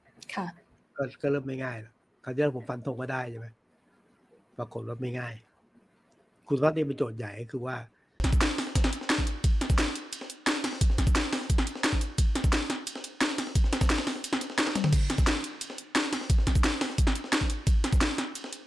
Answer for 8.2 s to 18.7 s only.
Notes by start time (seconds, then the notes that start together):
8.24 kick, snare, closed hi-hat, ride, cabasa
8.33 kick, cabasa
8.41 snare, closed hi-hat, ride, cabasa
8.50 ride
8.58 snare, open hi-hat, ride
8.67 snare
8.75 kick, snare, closed hi-hat, ride, cabasa
8.84 snare, ride
8.93 closed hi-hat, ride, cabasa
9.01 snare
9.10 snare, closed hi-hat, ride, cabasa
9.18 kick
9.27 closed hi-hat, ride, cabasa
9.44 kick, closed hi-hat, ride, cabasa
9.61 snare, closed hi-hat, ride, cabasa
9.70 kick, snare, cabasa
9.78 snare, closed hi-hat, ride, cabasa
9.87 snare
9.95 closed hi-hat, ride
10.13 closed hi-hat, ride, cabasa
10.21 snare
10.30 closed hi-hat, cabasa
10.47 snare, closed hi-hat, ride, cabasa
10.55 ride
10.64 snare, closed hi-hat, open hi-hat, cabasa
10.73 snare
10.81 kick, closed hi-hat, ride, cabasa
10.90 snare
10.98 kick, snare, closed hi-hat, ride, cabasa
11.07 kick, cabasa
11.15 snare, closed hi-hat, ride, cabasa
11.24 ride
11.33 snare, open hi-hat, ride
11.41 snare
11.50 kick, closed hi-hat, ride, cabasa
11.58 snare
11.67 closed hi-hat, ride, cabasa
11.75 snare
11.84 snare, closed hi-hat, ride, cabasa
11.93 kick
12.01 closed hi-hat, ride, cabasa
12.18 kick, closed hi-hat, ride, cabasa
12.35 snare, closed hi-hat, ride, cabasa
12.44 kick, snare, cabasa
12.53 snare, closed hi-hat, ride, cabasa
12.61 snare
12.70 snare, closed hi-hat, ride
12.87 closed hi-hat, ride, cabasa
12.95 snare
13.04 closed hi-hat, ride, cabasa
13.21 snare, closed hi-hat, ride, cabasa
13.30 ride
13.38 snare, closed hi-hat, open hi-hat, cabasa
13.47 snare
13.55 kick, closed hi-hat, ride, cabasa
13.64 snare
13.73 snare, closed hi-hat, ride, cabasa
13.81 kick, snare, ride, cabasa
13.90 snare, closed hi-hat, ride, cabasa
13.98 snare, ride
14.07 snare, open hi-hat, ride
14.15 snare
14.24 closed hi-hat, ride, cabasa
14.33 snare
14.41 snare, closed hi-hat, ride, cabasa
14.50 snare
14.58 snare, closed hi-hat, ride, cabasa
14.67 snare, ride
14.75 snare, closed hi-hat, high tom, ride, cabasa
14.84 snare, mid tom, ride
14.93 kick, closed hi-hat, ride, crash, cabasa
15.10 snare, closed hi-hat, ride, cabasa
15.18 kick, snare, cabasa
15.27 snare, closed hi-hat, ride, cabasa
15.35 snare
15.44 closed hi-hat, ride
15.61 closed hi-hat, ride, cabasa
15.70 snare
15.78 closed hi-hat, cabasa
15.95 snare, closed hi-hat, ride, cabasa
16.04 ride
16.13 snare, closed hi-hat, open hi-hat, cabasa
16.21 snare
16.30 kick, closed hi-hat, ride, cabasa
16.38 snare
16.47 kick, snare, closed hi-hat, ride, cabasa
16.55 kick, cabasa
16.64 snare, closed hi-hat, ride, cabasa
16.73 ride
16.81 snare, open hi-hat, ride
16.90 snare
16.98 kick, closed hi-hat, ride, cabasa
17.07 snare
17.15 closed hi-hat, ride, cabasa
17.24 snare
17.33 snare, closed hi-hat, ride, cabasa
17.41 kick
17.50 closed hi-hat, ride, cabasa
17.67 kick, closed hi-hat, ride, cabasa
17.84 snare, closed hi-hat, ride, cabasa
17.93 kick, snare, cabasa
18.01 snare, closed hi-hat, ride, cabasa
18.10 snare
18.18 snare, closed hi-hat, ride
18.35 closed hi-hat, ride, cabasa
18.44 snare
18.53 closed hi-hat, ride, cabasa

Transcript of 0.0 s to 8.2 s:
ค่ะก็ก็เริ่มไม่ง่ายแล้วคราวนี้ผมฟันธงมาได้ใช่ไหมปรากฏว่าไม่ง่ายคุณรัตน์เนี่ยเป็นโจทย์ใหญ่ก็คือว่า